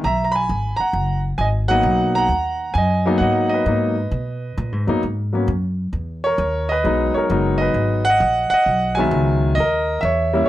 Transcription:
0.04 0.47 B1 medium
0.04 0.24 E5 medium
0.04 0.23 A#5 medium
0.24 0.34 A#5 medium
0.32 0.77 G#5 medium
0.32 0.75 B5 medium
0.49 0.77 G#1 medium
0.76 1.22 F#5 medium
0.76 1.20 A#5 medium
0.76 muted upright bass stroke soft
0.93 1.38 F#1 medium
1.38 1.83 G#1 medium
1.38 1.48 D#5 medium
1.38 1.45 G#5 medium
1.68 2.26 F#3 medium
1.68 2.27 A#3 medium
1.68 2.27 B3 medium
1.68 2.27 D#4 medium
1.68 2.13 D#5 medium
1.68 2.16 F#5 loud
1.83 2.28 B1 medium
2.15 2.73 F#5 medium
2.15 2.71 A#5 loud
2.29 2.73 D#2 medium
2.74 3.19 F#2 medium
2.74 3.21 G#5 medium
2.78 3.19 D#5 medium
3.06 3.63 F#3 medium
3.06 3.63 A#3 medium
3.06 3.64 B3 medium
3.06 3.64 D#4 medium
3.18 3.65 G#2 medium
3.18 3.48 F#5 medium
3.23 3.48 D#5 medium
3.49 4.83 D#5 medium
3.54 4.85 B4 medium
3.66 4.10 G#2 medium
3.66 3.94 F#3 medium
3.66 3.94 A#3 medium
3.66 3.94 B3 soft
3.66 3.95 D#4 medium
4.11 4.56 B2 medium
4.58 4.72 A#2 medium
4.72 4.87 G#2 medium
4.87 5.02 F#2 medium
4.87 5.01 F#3 medium
4.87 5.01 A#3 medium
4.87 5.01 B3 medium
4.87 5.02 D#4 medium
5.03 5.47 G#2 medium
5.33 5.46 F#3 medium
5.33 5.47 A#3 medium
5.33 5.47 B3 soft
5.33 5.47 C#4 medium
5.48 5.92 F#2 medium
5.93 6.37 E2 medium
6.24 6.68 A#4 medium
6.24 6.71 C#5 medium
6.38 6.83 D#2 medium
6.69 7.13 B4 medium
6.69 7.12 D#5 medium
6.84 7.13 B1 medium
6.84 7.28 F#3 medium
6.84 7.28 G#3 medium
6.84 7.28 B3 medium
6.84 7.29 D#4 medium
7.14 7.59 A#4 medium
7.14 7.57 C#5 medium
7.14 muted upright bass stroke soft
7.29 7.74 F#1 medium
7.29 8.00 F#3 medium
7.29 8.00 G#3 medium
7.29 8.00 B3 medium
7.29 8.01 D#4 medium
7.58 8.03 B4 medium
7.58 8.06 D#5 medium
7.74 8.19 G#1 medium
8.05 8.48 F#5 loud
8.10 8.50 D#5 medium
8.20 8.49 A#1 medium
8.50 8.95 D#5 medium
8.50 8.98 F#5 loud
8.50 muted upright bass stroke soft
8.66 9.10 B1 medium
8.95 9.54 F#3 medium
8.95 9.55 G#3 medium
8.95 9.55 B3 medium
8.95 9.58 G#5 medium
8.99 9.55 D#3 medium
8.99 9.55 E5 medium
9.11 9.56 C#2 medium
9.55 10.02 D#2 medium
9.55 9.99 D#5 medium
9.60 10.01 A#4 medium
10.01 10.47 E2 medium
10.01 10.44 C#5 medium
10.01 10.49 E5 medium
10.33 10.49 G3 medium
10.33 10.49 A#3 medium
10.33 10.49 C#4 medium
10.33 10.49 E4 medium
10.46 10.49 C#5 medium

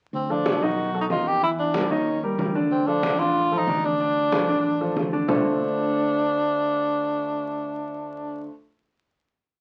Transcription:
0.13 0.58 D2 medium
0.13 0.33 C4 medium
0.13 high conga soft
0.30 0.56 F3 medium
0.30 0.65 D4 medium
0.30 0.56 F4 medium
0.30 0.56 A4 medium
0.30 high conga soft
0.46 high conga medium
0.61 1.06 B1 medium
0.61 0.88 D#3 medium
0.61 0.88 D#4 medium
0.61 1.00 F#4 medium
0.61 0.89 D#5 medium
0.61 high conga soft
0.78 high conga soft
0.94 1.07 F#3 medium
0.94 1.07 F#4 medium
0.94 1.07 A4 medium
0.94 high conga soft
1.01 1.05 D#4 medium
1.09 1.85 E2 medium
1.09 1.36 D#3 medium
1.09 1.37 D#4 medium
1.09 1.29 F4 medium
1.09 1.37 D#5 medium
1.09 high conga medium
1.26 1.43 G4 loud
1.26 high conga soft
1.42 1.69 E3 medium
1.42 1.69 E4 medium
1.42 1.50 E4 medium
1.42 1.69 E5 medium
1.42 high conga soft
1.58 1.92 D4 medium
1.58 high conga soft
1.74 1.88 G3 medium
1.74 1.88 G4 medium
1.74 1.88 A#4 medium
1.74 high conga medium
1.90 2.35 D#2 medium
1.90 2.17 D#3 medium
1.90 2.23 C#4 medium
1.90 2.17 D#4 medium
1.90 2.17 D#5 medium
1.90 high conga soft
2.07 high conga soft
2.23 2.36 G3 medium
2.23 2.36 G4 medium
2.23 2.36 A#4 medium
2.23 high conga soft
2.38 3.13 D2 medium
2.38 2.52 G3 medium
2.38 2.52 G4 medium
2.38 2.52 A#4 medium
2.38 high conga medium
2.55 2.81 D3 medium
2.55 2.81 D4 medium
2.55 2.82 D5 medium
2.71 2.88 C4 medium
2.71 high conga soft
2.87 3.14 F3 medium
2.87 3.21 D4 loud
2.87 3.14 F4 medium
2.87 3.14 A4 medium
2.87 high conga soft
3.03 high conga medium
3.19 3.64 A1 medium
3.19 3.46 D3 medium
3.19 3.46 D4 medium
3.19 3.59 F4 loud
3.19 3.46 D5 medium
3.19 high conga soft
3.35 high conga soft
3.51 3.65 F3 medium
3.51 3.65 F4 medium
3.51 3.65 A4 medium
3.51 high conga soft
3.58 3.87 D#4 loud
3.67 4.42 D2 medium
3.67 3.94 D3 medium
3.67 3.94 D4 medium
3.67 3.94 D5 medium
3.67 high conga medium
3.84 5.13 D4 medium
3.84 high conga soft
4.00 4.26 D3 medium
4.00 4.26 D4 medium
4.00 4.27 D5 medium
4.00 high conga soft
4.16 high conga soft
4.32 4.45 F3 medium
4.32 4.45 F4 medium
4.32 4.46 A4 medium
4.32 high conga medium
4.48 4.93 A1 medium
4.48 4.74 D3 medium
4.48 4.75 D4 medium
4.48 4.75 D5 medium
4.48 high conga soft
4.64 high conga soft
4.80 4.93 F3 medium
4.80 4.94 F4 medium
4.80 4.94 A4 medium
4.80 high conga soft
4.95 5.24 D2 medium
4.95 5.10 F3 medium
4.95 5.10 F4 medium
4.95 5.10 A4 medium
4.95 high conga medium
5.12 5.26 D3 medium
5.12 5.26 D4 medium
5.12 5.26 D5 medium
5.28 8.48 D2 medium
5.28 8.48 D3 medium
5.28 8.48 A3 medium
5.28 8.48 C4 medium
5.28 8.48 D4 medium
5.28 8.49 D4 medium
5.28 8.49 F4 medium
5.28 8.49 A4 medium
5.28 low conga medium

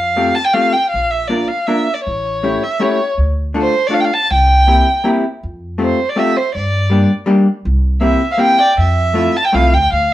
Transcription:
0.00 0.29 F2 medium
0.00 0.37 F5 medium
0.16 0.36 A3 soft
0.16 0.36 C4 soft
0.16 0.37 F4 soft
0.16 0.37 G4 medium
0.35 0.46 A5 medium
0.44 0.55 G5 medium
0.53 0.74 A3 medium
0.53 0.74 C4 soft
0.53 0.74 F4 soft
0.53 0.74 G4 soft
0.53 0.74 F5 medium
0.72 0.89 G5 medium
0.90 1.43 A#1 medium
0.90 1.12 F5 medium
1.10 1.29 E5 medium
1.28 1.49 A#3 soft
1.28 1.49 D4 soft
1.28 1.50 F4 soft
1.28 1.50 A#4 soft
1.28 1.50 D5 medium
1.48 1.68 F5 medium
1.67 1.87 A#3 medium
1.67 1.87 D4 medium
1.67 1.87 F4 soft
1.67 1.87 A#4 medium
1.67 1.95 E5 medium
1.94 2.04 D5 medium
2.04 2.55 A1 medium
2.04 2.65 C#5 medium
2.43 2.62 A3 soft
2.43 2.62 C#4 soft
2.43 2.62 E4 soft
2.43 2.63 G4 medium
2.63 2.84 E5 medium
2.80 2.99 A3 medium
2.80 2.99 C#4 soft
2.80 2.99 E4 soft
2.80 3.00 G4 medium
2.80 3.09 C#5 medium
3.18 3.66 D2 medium
3.54 3.74 A3 medium
3.54 3.74 D4 medium
3.54 3.74 F4 soft
3.54 3.74 A4 medium
3.61 3.88 C5 medium
3.87 4.10 A3 medium
3.87 4.10 D4 medium
3.87 3.95 D5 medium
3.91 4.10 F4 medium
3.91 4.10 A4 medium
3.91 4.02 F5 medium
4.00 4.15 F5 medium
4.00 4.06 G5 medium
4.14 4.31 A5 medium
4.31 4.79 C2 medium
4.31 5.03 G5 medium
4.67 4.86 A#3 medium
4.67 4.87 C4 soft
4.67 4.87 E4 soft
4.67 4.87 G4 soft
5.04 5.24 A#3 medium
5.04 5.24 C4 soft
5.04 5.24 E4 medium
5.04 5.24 G4 medium
5.43 5.92 F2 medium
5.78 5.98 A3 medium
5.78 5.98 C4 soft
5.78 5.99 F4 soft
5.78 5.98 G4 soft
5.83 6.11 C5 medium
6.09 6.20 D5 medium
6.16 6.36 A3 medium
6.16 6.36 C4 soft
6.16 6.36 F4 soft
6.16 6.36 G4 medium
6.16 6.38 E5 medium
6.37 6.54 C5 medium
6.55 7.03 G2 medium
6.55 7.07 D5 medium
6.90 7.10 G3 soft
6.90 7.10 A#3 soft
6.90 7.11 D4 soft
6.90 7.10 G4 soft
7.26 7.46 G3 medium
7.26 7.47 A#3 medium
7.26 7.47 D4 medium
7.26 7.47 G4 medium
7.65 8.14 C2 medium
8.01 8.21 A#3 medium
8.01 8.21 C4 medium
8.01 8.21 E4 soft
8.01 8.21 G4 soft
8.01 8.33 E5 medium
8.31 8.36 E5 medium
8.31 8.34 F5 medium
8.31 8.41 F5 medium
8.38 8.58 A#3 medium
8.38 8.58 C4 medium
8.38 8.58 E4 soft
8.38 8.58 G4 medium
8.38 8.61 G5 loud
8.60 8.78 D5 medium
8.78 9.27 F2 medium
8.78 9.38 E5 medium
9.14 9.34 A3 soft
9.14 9.34 C4 soft
9.14 9.34 E4 soft
9.14 9.35 F4 medium
9.37 9.46 A5 medium
9.45 9.56 G5 medium
9.52 9.71 C2 medium
9.52 9.72 A3 soft
9.52 9.72 C4 soft
9.52 9.73 E4 soft
9.52 9.73 F4 medium
9.52 9.75 F5 medium
9.73 9.90 D2 medium
9.73 9.92 G5 medium
9.92 10.13 D2 medium
9.92 10.13 F5 medium

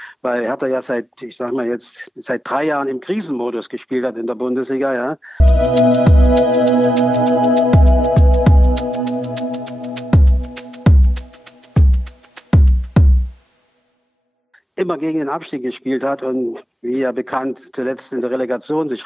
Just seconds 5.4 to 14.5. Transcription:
5.40 8.46 B3 medium
5.40 8.46 B4 medium
5.40 8.47 D#5 medium
5.40 8.46 E5 medium
5.40 8.47 G#5 medium
5.47 cabasa soft
5.64 cabasa soft
5.77 cabasa medium
5.94 cabasa soft
6.07 kick loud
6.07 cabasa soft
6.24 cabasa soft
6.37 cabasa medium
6.54 cabasa soft
6.67 cabasa soft
6.84 cabasa soft
6.97 cabasa medium
7.14 cabasa soft
7.27 cabasa soft
7.44 cabasa soft
7.57 cabasa medium
7.73 kick medium
7.73 cabasa soft
7.87 cabasa soft
8.04 cabasa soft
8.16 kick medium
8.16 cabasa medium
8.34 cabasa soft
8.46 kick loud
8.46 cabasa soft
8.64 cabasa soft
8.77 cabasa medium
8.94 cabasa soft
9.07 cabasa soft
9.24 cabasa soft
9.37 cabasa medium
9.54 cabasa soft
9.67 cabasa soft
9.84 cabasa soft
9.97 cabasa medium
10.13 kick medium
10.13 cabasa soft
10.27 cabasa soft
10.44 cabasa soft
10.57 cabasa medium
10.73 cabasa soft
10.86 kick loud
10.86 cabasa soft
11.03 cabasa soft
11.16 cabasa medium
11.33 cabasa soft
11.47 cabasa soft
11.63 cabasa soft
11.76 kick medium
11.76 cabasa medium
11.93 cabasa soft
12.07 cabasa soft
12.23 cabasa soft
12.37 cabasa medium
12.53 kick medium
12.53 cabasa soft
12.67 cabasa soft
12.83 cabasa soft
12.96 kick loud

